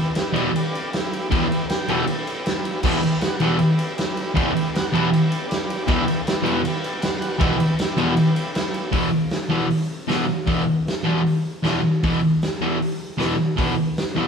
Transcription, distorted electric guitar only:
0.33 E2 B2 E3
1.31 E2 B2 E3
1.89 E2 B2 E3
2.84 E2 B2 E3
3.40 E2 B2 E3
4.34 E2 B2 E3
4.93 E2 B2 E3
5.87 E2 B2 E3
6.43 E2 B2 E3
7.39 E2 B2 E3
7.97 E2 B2 E3
8.92 E2 B2 E3
9.49 E2 B2 E3
10.07 E2 B2 E3
10.46 E2 B2 E3
11.04 E2 B2 E3
11.63 E2 B2 E3
12.03 E2 B2 E3
12.61 E2 B2 E3
13.18 E2 B2 E3
13.57 E2 B2 E3
14.15 E2 B2 E3

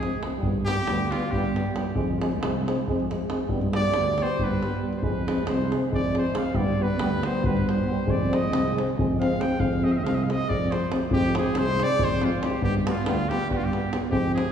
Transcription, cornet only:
Already playing: G#4
0.65 G4
1.11 F4
1.31 G4
3.75 D5
4.23 C5
4.44 B4
4.97 C5
5.04 B4
5.49 C5
5.95 D5
6.18 C5
6.37 F5
6.56 D5
6.83 B4
7.26 C5
7.47 B4
7.69 C5
8.11 D5
8.35 D#5
9.20 F5
9.41 G5
9.60 F5
9.84 D#5
9.92 F5
9.97 D#5
10.05 F5
10.15 D#5
10.23 F5
10.31 D#5
10.49 D5
10.71 C5
11.13 G4
11.38 G#4
11.58 C5
11.83 D5
12.04 C5
12.25 F4
12.43 G4
12.64 G4
12.90 F4
13.07 F4
13.29 G4
13.51 G4
13.57 F4
13.65 G4
14.10 G4
14.34 G#4

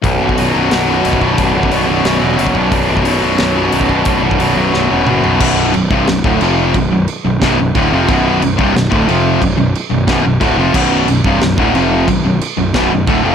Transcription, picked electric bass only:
0.04 B0
0.21 B0
0.39 B0
0.56 B0
0.73 B0
1.06 B0
1.22 B0
1.39 B0
1.55 B0
1.72 B0
1.88 B0
2.04 B0
2.22 E1
2.39 F#1
2.55 B1
2.72 B0
2.89 B0
3.06 B0
3.23 B0
3.40 B0
3.74 B0
3.90 B0
4.07 B0
4.23 B0
4.41 B0
4.57 B0
4.75 B0
4.91 E1
5.09 F#1
5.25 B1
5.41 B0
5.74 B0
5.91 C1
6.08 B0
6.24 D1
6.40 F1
6.74 B0
6.91 B0
7.25 B0
7.42 B0
7.59 B0
7.75 D1
7.92 F1
8.09 B0
8.43 B0
8.59 C1
8.76 B0
8.92 D1
9.09 F1
9.42 B0
9.59 B0
9.93 B0
10.07 B0
10.25 B0
10.41 D1
10.58 F1
10.74 B0
11.08 B0
11.24 C1
11.41 B0
11.58 D1
11.77 F1
12.08 B0
12.25 B0
12.58 B0
12.74 B0
12.93 B0
13.07 D1
13.24 F1

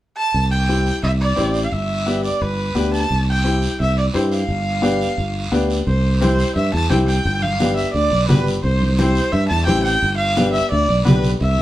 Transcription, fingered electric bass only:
0.34 C2
1.03 C2
1.38 A1
1.72 G1
2.42 G1
2.75 D2
3.11 C2
3.80 C2
4.15 G2
4.49 G1
5.18 G1
5.52 D2
5.87 C2
6.56 G2
6.74 E2
6.90 C2
7.25 G1
7.95 D2
8.11 B1
8.29 G1
8.64 C2
9.33 G2
9.51 E2
9.68 A1
10.02 G1
10.72 D2
10.89 B1
11.06 B1
11.41 C2

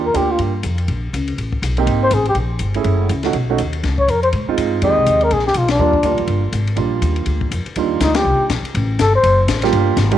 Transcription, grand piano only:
0.14 A#3 D4 F4 G4
1.78 A#3 C4 D#4 G4
2.75 A3 C#4 E4 G#4
3.24 A3 C#4 D#4 F#4
3.50 A3 C#4 D#4 F#4
4.49 G#3 C4 D#4 F4
4.83 G#3 C4 D#4 G4
5.79 G3 A#3 D4 F4
6.04 G3 A#3 D4 F4
6.76 G3 A#3 D4 F4
7.77 G3 A#3 D4 D#4 F4
9.63 G3 A#3 D4 F4 G4
10.12 G3 A#3 D4 F4 G4

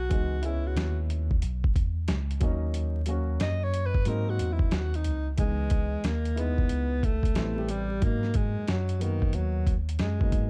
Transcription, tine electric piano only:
0.11 C#2
0.77 D#2
1.43 B1
1.76 E2
2.09 C#2
2.41 D#2
3.41 F#2
4.07 G#2
4.40 E2
4.73 D#2
5.06 C#2
5.38 C#2
5.93 D#2
6.04 D#2
6.70 C#2
7.36 A1
8.02 G#2
8.56 F#2
8.68 F#2
9.34 D#2
10.00 F#2
10.32 G#2

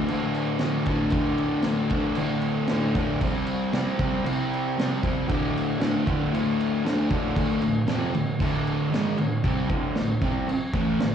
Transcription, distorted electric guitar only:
Already playing: D3
0.10 D2 A2 D3
0.61 D2 A2 D3
0.87 D2 A2 D3
1.12 D2 A2 D3
1.64 D2 A2 D3
1.90 D2 A2 D3
2.17 D2 A2 D3
2.69 D2 A2 D3
2.95 D2 A2 D3
3.21 C3 G3 C4
3.73 C3 G3 C4
3.99 C3 G3 C4
4.24 C3 G3 C4
4.76 C3 G3 C4
5.02 C3 G3 C4
5.27 D2 A2 D3
5.78 D2 A2 D3
6.06 D2 A2 D3
6.32 D2 A2 D3
6.84 D2 A2 D3
7.10 D2 A2 D3
7.35 D2 A2 D3
7.62 D2 A2
7.87 F2 C3 F3
8.14 D2 A2
8.39 D2 A2 D3
8.90 G#2 D#3 G#3
9.17 D2 A2
9.43 C3 G3 C4
9.69 D2 A2 D3
9.97 D2 A2
10.21 C3 G3 C4
10.48 muted distorted electric guitar stroke
10.74 A2 E3 A3
10.99 D2 A2

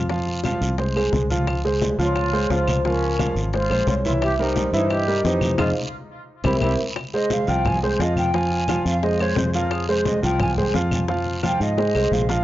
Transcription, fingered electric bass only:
Already playing: F2
0.61 C2
1.13 C#2
1.99 C#2
2.50 C#2
3.35 G#1
3.70 A#1
3.87 C2
4.73 G2
5.25 F2
5.59 F2
6.44 C2
6.62 C2
7.48 C2
7.99 F2
8.85 F2
9.37 F2
10.23 C2
10.74 F2
11.60 G#2
11.95 C2
12.12 A#1

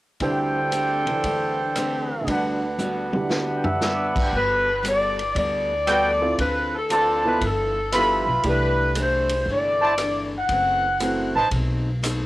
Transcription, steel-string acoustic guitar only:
0.20 D3 A3 C4 G4
0.71 D3 A3 C4 G4
1.24 D3 A3 C4 G4
1.76 D3 A3 C4 G4
2.27 D3 G3 B3 F#4
2.79 D3 G3 B3 F#4
3.29 D3 G3 B3 F#4
3.82 D3 G3 B3 F#4
4.32 G3 B3 F#4 A4
4.83 G3 B3 F#4 A4
5.35 G3 B3 F#4 A4
5.88 G3 B3 F#4 A4
6.39 D3 C4 F4 A4
6.89 D3 C4 F4 A4
7.42 G2 F3 B3 E4
7.94 G2 F3 B3 E4
8.44 C3 E3 A3 D4
8.95 C3 E3 A3 D4
9.48 C3 E3 A3 D4
9.99 C3 E3 A3 D4
10.49 F#2 E3 A3 C4
11.00 F#2 E3 A3 C4
11.52 B2 A3 C4 D#4
12.02 B2 A3 C4 D#4

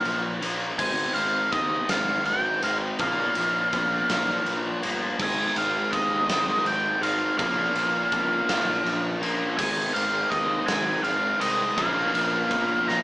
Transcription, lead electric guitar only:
Already playing: F5
0.78 G#5
1.14 F5
1.52 D#5
1.90 F5
2.26 G5
2.64 F5
3.01 F5
5.23 G#5
5.58 F5
5.92 D#5
6.67 G5
7.03 F5
7.38 F5
9.57 G#5
9.94 F5
10.30 D#5
10.66 G#5
11.04 F5
11.41 D#5
11.77 F5
12.88 A#5

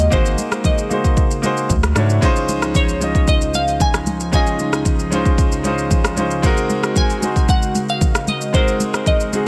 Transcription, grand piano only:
Already playing: A#3 D#4 F#4 G#4 A#4 C5
0.10 A#3 D#4 F#4 G#4 C5
0.89 A#3 D#4 F#4 G#4 C5
1.42 A#3 D#4 F#4 G#4 C5
1.95 A3 D4 E4 F#4 C#5
2.21 G#3 C#4 D#4 F4 C5
3.00 G#3 C#4 D#4 F4 D#5
4.32 G#3 C#4 D#4 F4 D#5
5.11 G#3 C#4 D#4 F4 C5
5.63 G#3 C#4 D#4 F4 C5
6.16 G#3 C#4 D#4 F4 C5
6.42 G#3 C4 D#4 F#4 A#4
7.21 G#3 C4 D#4 F#4 C5
8.53 G#3 C4 D#4 F#4 A#4
9.32 G#3 C4 D#4 F#4 G#4

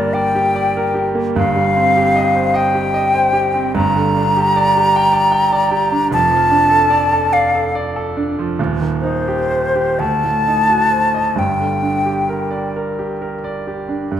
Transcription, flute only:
Already playing: D5
0.14 G5
1.37 F5
2.56 G5
3.76 A#5
6.13 A5
7.33 F5
9.01 C5
9.99 A5
11.39 G5

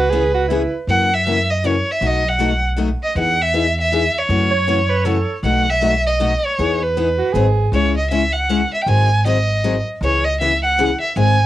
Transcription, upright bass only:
Already playing: C#2
0.87 F#2
2.01 B1
3.15 E2
4.29 F#2
5.43 B1
6.59 E2
7.34 G#1
7.72 C#2
8.86 G#1
10.01 C#2
11.16 G#1

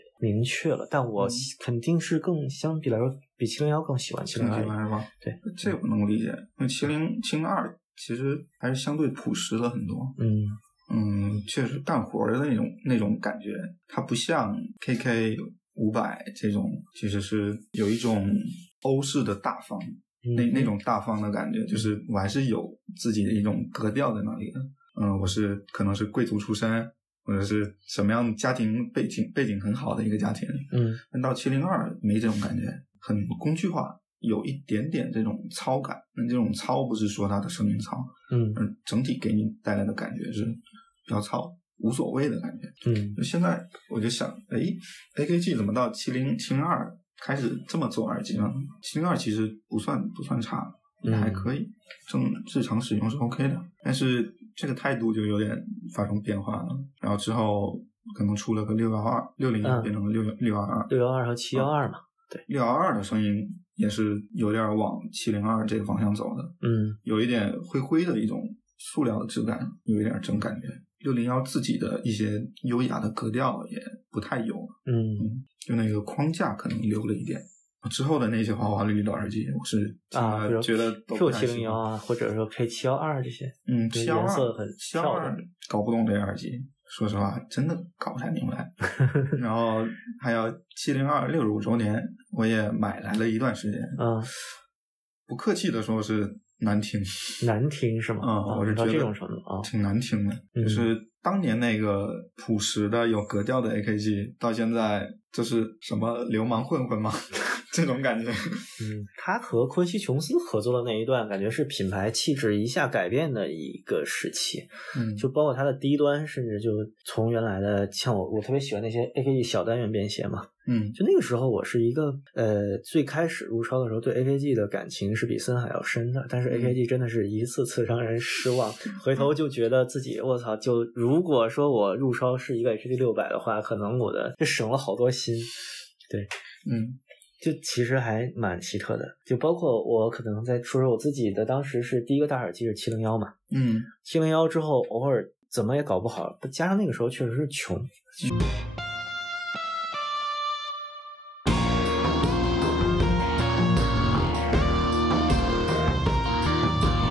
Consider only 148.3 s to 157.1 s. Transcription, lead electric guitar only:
148.78 F5
149.56 E5
149.94 D5
151.47 C#5
152.23 C5
153.03 A#4
153.40 C#5
154.55 D5
155.30 C5
156.06 A#4
156.46 D5

